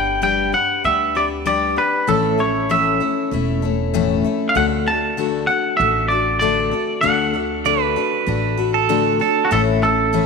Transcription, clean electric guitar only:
Already playing: G5
0.23 G5
0.54 F#5
0.85 E5
1.17 D5
1.47 D5
1.78 B4
2.09 A4
2.40 C#5
2.71 E5
4.49 F5
4.57 F#5
4.88 A5
5.47 F#5
5.77 E5
6.08 D5
6.39 D5
7.01 F#5
9.45 F#4
9.52 A4
9.83 A4

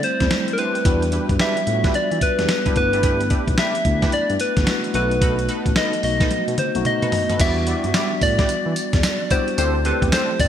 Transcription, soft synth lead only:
0.04 C5
0.53 A#4
0.59 B4
1.41 E5
1.95 D5
2.22 B4
2.77 B4
3.59 E5
4.13 D5
4.41 B4
4.95 B4
5.77 D#5
6.04 D#5
6.59 C5
6.86 D#5
7.41 E5
8.23 D5
9.31 C5
9.59 C5
9.86 B4
10.13 C5
10.40 D5

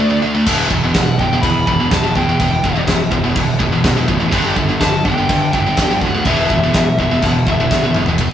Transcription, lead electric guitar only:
Already playing: D5
0.95 F#5
1.19 G5
1.41 B5
1.67 B5
1.90 A5
2.16 G5
4.80 A5
5.05 G5
5.53 G5
6.01 F#5
6.25 E5
7.00 E5
7.24 F#5
7.48 E5

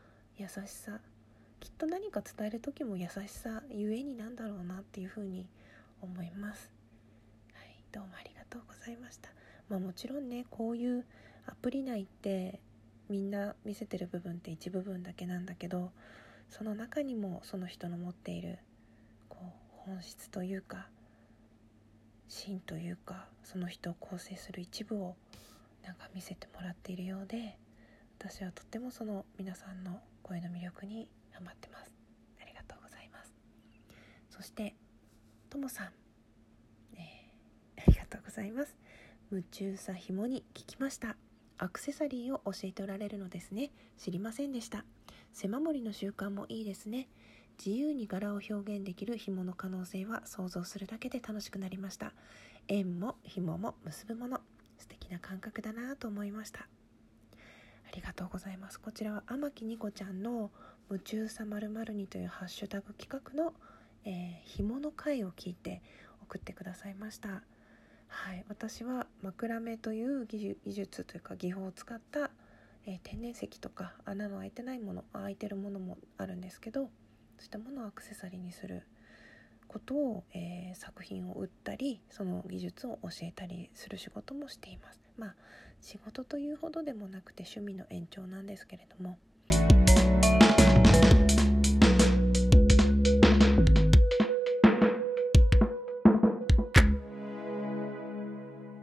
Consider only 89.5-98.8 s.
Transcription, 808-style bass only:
Already playing: A1
89.70 B1
90.58 B1
91.11 C#2
91.82 B1
92.52 C#2
93.23 C#2
93.58 G#1
96.76 C#2

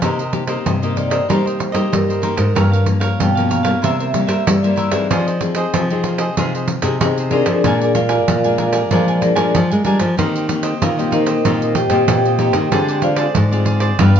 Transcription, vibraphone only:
0.67 D#5
0.96 D5
1.30 C5
1.93 A#4
3.20 G5
3.51 F5
3.84 E5
4.47 D5
7.02 D#4 G#4 C5 D#5
7.31 D4 G#4 A#4 D5
7.96 F4 A#4 D5 F5
8.29 F4 A#4 D5 F5
9.21 D4 G#4 A#4 D5
10.83 F4 F5
11.13 D#4 A#4 C5 D#5
11.76 G4 C5 D#5 G5
12.10 G4 C5 D#5 G5
13.03 F4 C5 D5 F5

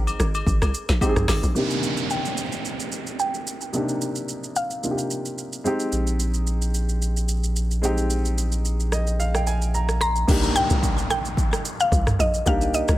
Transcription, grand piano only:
Already playing: G#3 C4 D#4 A#4
1.01 G#3 C4 D#4 G4
1.09 G#4
1.55 C3 A#3 D4 D#4 G4
3.73 C3 A#3 D4 D#4 G4
4.83 C3 A#3 D4 D#4 F4
4.91 G4
5.64 G#3 C4 D#4 G4
7.82 G#3 C4 D#4 G4
8.93 D#5
9.20 F5
9.35 G5
9.47 G#5
9.75 A#5
10.02 C6
10.27 A#3 D4 D#4 G4
12.46 A#3 D4 D#4 G4

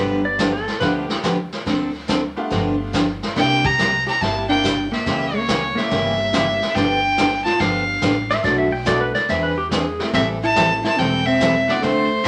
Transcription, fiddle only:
Already playing: B4
3.37 G5
3.66 A#5
4.08 A#5
4.21 A5
4.49 G5
4.93 E5
5.36 C#5
5.77 E5
6.74 G5
7.44 A5
7.60 F5
10.14 E5
10.43 A5
10.85 A5
10.99 G5
11.26 E5
11.70 D5
11.83 C5

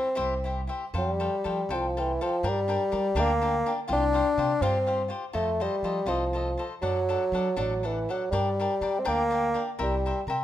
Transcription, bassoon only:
Already playing: C4
0.98 G3
1.73 F3
1.99 E3
2.22 F3
2.48 G3
3.20 A#3
3.93 D4
4.62 C4
5.34 A3
5.62 G3
6.09 F3
6.82 F#3
7.58 F#3
7.85 E3
8.10 F#3
8.31 G3
8.99 C4
9.07 A#3
9.82 G3

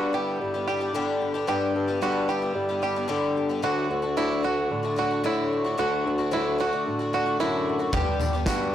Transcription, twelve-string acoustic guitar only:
Already playing: G2 D3 G3 B3 D4 G4
0.13 G3 B3 D4 G4
0.54 G3 B3 D4 G4
0.67 G3 B3 D4 G4
0.80 G3 B3 D4 G4
0.94 G2 D3 G3 B3 D4 G4
1.34 G3 B3 D4 G4
1.47 G2 D3 G3 B3 D4 G4
1.88 G3 B3 D4 G4
2.01 G2 D3 G3 B3 D4 G4
2.28 G3 B3 D4 G4
2.42 G3 B3 D4 G4
2.69 G3 B3 D4 G4
2.82 G3 B3 D4 G4
2.96 G3 B3 D4 G4
3.08 G2 D3 G3 B3 D4 G4
3.49 G3 B3 D4 G4
3.62 D3 F#3 A3 D4 F#4
4.02 A3 D4 F#4
4.17 D3 F#3 A3 D4 F#4
4.43 F#3 A3 D4 F#4
4.83 A3 D4 F#4
4.96 F#3 A3 D4 F#4
5.11 A3 D4 F#4
5.24 D3 F#3 A3 D4 F#4
5.65 A3 D4 F#4
5.78 D3 F#3 A3 D4 F#4
6.18 A3 D4 F#4
6.31 D3 F#3 A3 D4 F#4
6.58 F#3 A3 D4 F#4
6.73 A3 D4 F#4
6.99 A3 D4 F#4
7.13 F#3 A3 D4 F#4
7.26 A3 D4 F#4
7.40 D3 F#3 A3 D4 F#4
7.79 A3 D4 F#4
7.93 G2 D3 G3 B3 D4 G4
8.33 G3 B3 D4 G4
8.47 G2 D3 G3 B3 D4 G4

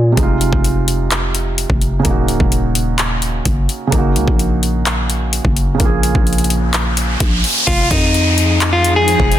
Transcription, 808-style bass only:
Already playing: A#2
0.17 F1
0.53 F1
1.70 F1
1.93 F#1
2.05 D#1
2.28 C#1
2.40 D#1
3.45 F#1
3.92 F#1
4.16 C#2
4.28 A#1
5.45 F#1
5.80 A#1
6.15 A#1
7.20 A#1
7.67 F1
7.91 F2
9.20 F1

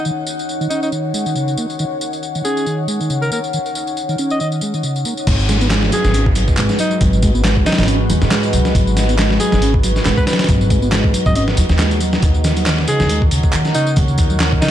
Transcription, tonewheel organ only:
0.06 D#3
0.61 D#3
0.70 C#4
0.92 D#3
1.14 G#3
1.26 D#3
1.36 C#3
1.58 A#3
1.80 D#3
2.35 D#3
2.45 C#4
2.67 D#3
2.88 G#3
3.01 D#3
3.10 C#3
3.32 A#3
3.54 D#3
4.09 D#3
4.19 C#4
4.41 D#3
4.63 G#3
4.74 D#3
4.84 C#3
5.06 A#3
5.49 G#3
5.61 B3
5.71 G#3
5.92 F#3
6.14 C#4
6.36 F#3
6.58 G#3
6.79 F#3
7.23 G#3
7.35 B3
7.44 G#3
7.66 F#3
7.88 C#4
8.09 F#3
8.31 G#3
8.53 F#3
8.97 G#3
9.09 B3
9.19 G#3
9.40 F#3
9.62 C#4
9.84 F#3
10.05 G#3
10.27 F#3
10.70 G#3
10.82 B3
10.92 G#3
11.14 F#3
11.36 C#4
11.57 F#3
11.79 G#3
12.01 F#3
12.44 D#3
12.57 F#3
12.66 D#3
12.89 C#3
13.11 G#3
13.32 C#3
13.53 D#3
13.75 C#3
14.19 D#3
14.31 F#3
14.41 D#3
14.63 C#3

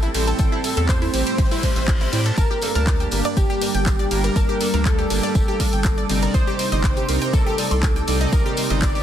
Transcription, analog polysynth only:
0.14 A2 G3 C4 E4 C5
0.64 A2 G3 C4 E4 A4
0.77 A2 G3 C4 E4 A4
1.14 A2 G3 C4 E4 G4
1.63 A2 G3 C4 E4 G4
2.13 G2 G3 C4 E4 D5
2.62 G2 G3 A#3 D4 A4
2.75 G2 G3 A#3 D4 A5
3.12 G2 G3 A#3 D4 G4
3.62 G2 G3 A#3 D4 A#4
4.11 G2 G3 A#3 D4 A#4
4.61 G2 G3 A#3 D4 A4
4.74 G2 G3 A#3 D4 A4
5.10 G2 G3 A#3 D4 G4
5.60 G2 G3 A#3 D4 A#4
6.09 C3 G3 C4 D#4 D5
6.59 C3 G3 C4 D#4 C5
6.72 C3 G3 C4 D#4 C5
7.09 C3 G3 C4 D#4 A#4
7.58 C3 G3 C4 D#4 D5
8.08 C3 G3 C4 D#4 D5
8.57 C3 G3 C4 D#4 C5
8.70 C3 G3 C4 D#4 C5

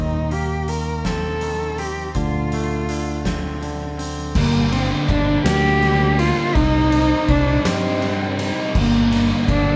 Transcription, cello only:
Already playing: D#4
0.32 G4
0.69 A#4
1.05 A4
1.79 G4
2.16 F4
4.35 A#3
4.72 C4
5.10 D4
5.45 G4
6.19 F4
6.55 D#4
7.30 D4
7.67 C4
8.77 A#3
9.49 D4

